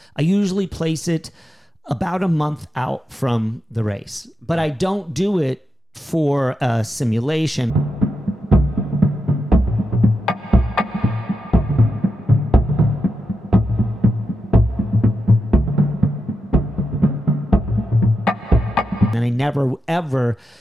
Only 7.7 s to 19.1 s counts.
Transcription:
7.76 taiko mid medium
7.76 taiko high soft
7.93 taiko high soft
8.01 taiko mid medium
8.01 taiko high medium
8.18 taiko high soft
8.28 taiko high soft
8.43 taiko high soft
8.51 taiko medium
8.51 taiko mid medium
8.51 taiko high medium
8.68 taiko high soft
8.77 taiko mid medium
8.77 taiko high soft
8.93 taiko mid medium
8.93 taiko high soft
9.03 taiko mid medium
9.03 taiko high medium
9.18 taiko high soft
9.28 taiko mid medium
9.28 taiko high soft
9.52 taiko medium
9.52 taiko high medium
9.67 taiko low-mid medium
9.67 taiko high soft
9.79 taiko high soft
9.93 taiko low-mid medium
9.93 taiko high soft
10.03 taiko low-mid medium
10.03 taiko high medium
10.19 taiko high soft
10.28 taiko rim medium
10.28 taiko high soft
10.44 taiko high soft
10.53 taiko loud
10.53 taiko low-mid medium
10.53 taiko high medium
10.69 taiko high soft
10.78 taiko rim medium
10.78 taiko high soft
10.94 taiko high soft
11.04 taiko low-mid medium
11.04 taiko high medium
11.20 taiko high soft
11.29 taiko high soft
11.45 taiko high soft
11.53 taiko loud
11.53 taiko low-mid medium
11.53 taiko mid medium
11.53 taiko high medium
11.69 taiko low-mid medium
11.69 taiko mid medium
11.69 taiko high soft
11.78 taiko low-mid medium
11.78 taiko mid medium
11.78 taiko high soft
11.94 taiko high soft
12.04 taiko high medium
12.19 taiko high soft
12.29 taiko low-mid medium
12.29 taiko mid medium
12.29 taiko high soft
12.45 taiko high soft
12.54 taiko loud
12.54 taiko low-mid medium
12.54 taiko mid medium
12.54 taiko high medium
12.69 taiko low-mid medium
12.69 taiko mid medium
12.69 taiko high soft
12.79 taiko low-mid medium
12.79 taiko mid medium
12.79 taiko high soft
13.04 taiko high medium
13.19 taiko high soft
13.29 taiko high soft
13.44 taiko high soft
13.54 taiko loud
13.54 taiko low-mid medium
13.54 taiko high medium
13.69 taiko low-mid medium
13.69 taiko high soft
13.79 taiko low-mid medium
13.79 taiko high soft
13.95 taiko high soft
14.04 taiko low-mid medium
14.04 taiko high medium
14.19 taiko high soft
14.29 taiko high soft
14.44 taiko high soft
14.53 taiko medium
14.53 taiko low-mid medium
14.53 taiko high medium
14.69 taiko high soft
14.79 taiko low-mid medium
14.79 taiko high medium
14.93 taiko low-mid medium
14.93 taiko high soft
15.04 taiko low-mid medium
15.04 taiko high medium
15.19 taiko high soft
15.29 taiko low-mid medium
15.29 taiko high medium
15.44 taiko high soft
15.53 taiko medium
15.53 taiko mid medium
15.53 taiko high medium
15.68 taiko mid medium
15.68 taiko high soft
15.78 taiko mid medium
15.78 taiko high medium
15.93 taiko high soft
16.03 taiko mid medium
16.03 taiko high medium
16.18 taiko high soft
16.29 taiko high soft
16.43 taiko high soft
16.53 taiko medium
16.53 taiko mid medium
16.53 taiko high medium
16.68 taiko high soft
16.78 taiko mid medium
16.78 taiko high soft
16.93 taiko mid medium
16.93 taiko high soft
17.02 taiko mid medium
17.02 taiko high medium
17.18 taiko high soft
17.27 taiko mid medium
17.27 taiko high soft
17.43 taiko high soft
17.52 taiko medium
17.52 taiko high medium
17.68 taiko low-mid medium
17.68 taiko high soft
17.77 taiko high soft
17.92 taiko low-mid medium
17.92 taiko high soft
18.02 taiko low-mid medium
18.02 taiko high medium
18.18 taiko high soft
18.27 taiko rim medium
18.27 taiko high soft
18.43 taiko high soft
18.52 taiko medium
18.52 taiko low-mid medium
18.52 taiko high medium
18.67 taiko high soft
18.77 taiko rim medium
18.77 taiko high soft
18.92 taiko high soft
19.01 taiko low-mid medium
19.01 taiko high medium

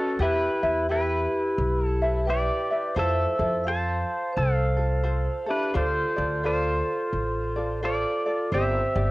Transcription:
0.00 0.19 C#4 medium
0.00 0.18 F#4 medium
0.00 0.20 F#4 soft
0.00 0.20 A4 medium
0.00 0.22 A4 medium
0.00 0.20 B4 soft
0.19 0.47 E2 loud
0.19 0.63 E4 medium
0.19 0.86 E4 medium
0.19 0.85 G4 medium
0.19 0.63 G4 medium
0.19 0.86 B4 loud
0.19 0.62 B4 medium
0.19 0.62 E5 medium
0.63 1.25 E2 medium
0.63 0.89 E4 soft
0.63 0.89 B4 medium
0.63 0.89 E5 medium
0.89 2.03 E4 medium
0.89 2.25 E4 medium
0.89 2.24 G4 medium
0.89 2.01 G4 medium
0.89 2.01 B4 medium
0.89 1.86 B4 medium
0.89 2.01 E5 medium
1.58 2.48 B1 medium
1.86 2.30 A4 medium
2.02 2.27 E4 soft
2.02 2.27 B4 medium
2.02 2.28 E5 medium
2.26 2.71 E4 medium
2.26 2.70 G4 medium
2.26 2.92 B4 medium
2.26 2.71 B4 medium
2.26 2.69 E5 medium
2.30 2.94 G4 medium
2.30 2.94 D5 medium
2.71 2.96 E4 soft
2.71 2.97 B4 soft
2.71 2.97 E5 soft
2.95 3.24 F2 medium
2.95 3.38 E4 medium
2.95 3.39 F4 medium
2.95 3.38 A4 medium
2.95 3.61 C5 medium
2.95 3.39 C5 medium
2.99 3.63 A4 medium
2.99 3.69 E5 medium
3.39 4.02 F2 medium
3.39 3.66 E4 soft
3.39 3.66 F4 soft
3.39 3.66 A4 medium
3.64 4.78 F4 medium
3.64 5.03 C5 medium
3.64 4.30 F5 medium
3.64 4.39 A5 medium
3.69 4.77 A4 medium
3.69 4.33 C5 medium
4.33 5.42 C5 medium
4.37 5.26 C2 medium
4.37 5.45 A4 medium
4.37 5.45 F5 medium
4.77 5.03 F4 soft
4.77 5.03 A4 medium
5.03 5.47 F4 medium
5.03 5.45 A4 medium
5.03 5.47 C5 medium
5.46 5.74 E4 soft
5.46 5.73 F4 soft
5.46 5.72 G4 medium
5.46 5.74 A4 medium
5.50 5.74 D4 medium
5.50 5.76 B4 medium
5.74 6.03 D2 loud
5.74 6.17 F4 medium
5.74 6.41 F4 medium
5.74 6.40 A4 medium
5.74 6.16 A4 medium
5.74 6.17 C5 medium
5.74 6.45 C5 medium
5.74 6.15 D5 medium
6.16 6.80 D2 loud
6.16 6.43 F4 soft
6.16 6.44 A4 medium
6.16 6.43 D5 medium
6.43 7.56 F4 medium
6.43 7.80 F4 medium
6.43 7.78 A4 medium
6.43 7.55 A4 medium
6.43 7.55 C5 medium
6.43 7.85 C5 medium
6.43 7.56 D5 medium
7.13 8.03 A1 medium
7.56 7.82 F4 medium
7.56 7.82 A4 medium
7.56 7.82 D5 medium
7.83 8.26 F4 medium
7.83 8.50 F4 medium
7.83 8.48 A4 medium
7.83 8.25 A4 medium
7.83 8.26 C5 medium
7.83 8.25 D5 medium
7.83 8.53 D5 medium
8.26 8.53 F4 soft
8.26 8.52 A4 soft
8.26 8.52 D5 soft
8.52 8.80 G1 loud
8.52 8.96 C4 medium
8.52 8.95 G4 medium
8.52 9.10 G4 medium
8.52 8.95 C5 medium
8.52 9.10 C5 medium
8.52 8.94 D5 medium
8.52 9.10 E5 loud
8.95 9.10 G1 loud
8.95 9.10 C4 medium
8.95 9.10 G4 medium
8.95 9.10 D5 medium

